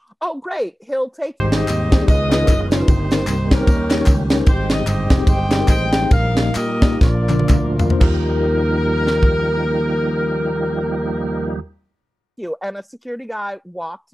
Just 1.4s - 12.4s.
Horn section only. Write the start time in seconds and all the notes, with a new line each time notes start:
Already playing: D#4 G4 C5
1.53 G4 C5 D#5
2.08 G#4 B4 D#5
2.72 D#4 C5
3.53 C#4 G4 A#4
4.48 D#4 G4 C5
4.71 D#5
4.87 G4 C5 D#5
5.28 C5 D#5 G5
5.68 C5 D#5 G5
6.11 A#4 F5
6.55 G4 A#4 D#5
7.01 F4 A#4 D5
8.00 A#4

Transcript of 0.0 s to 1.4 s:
oh, great, he'll take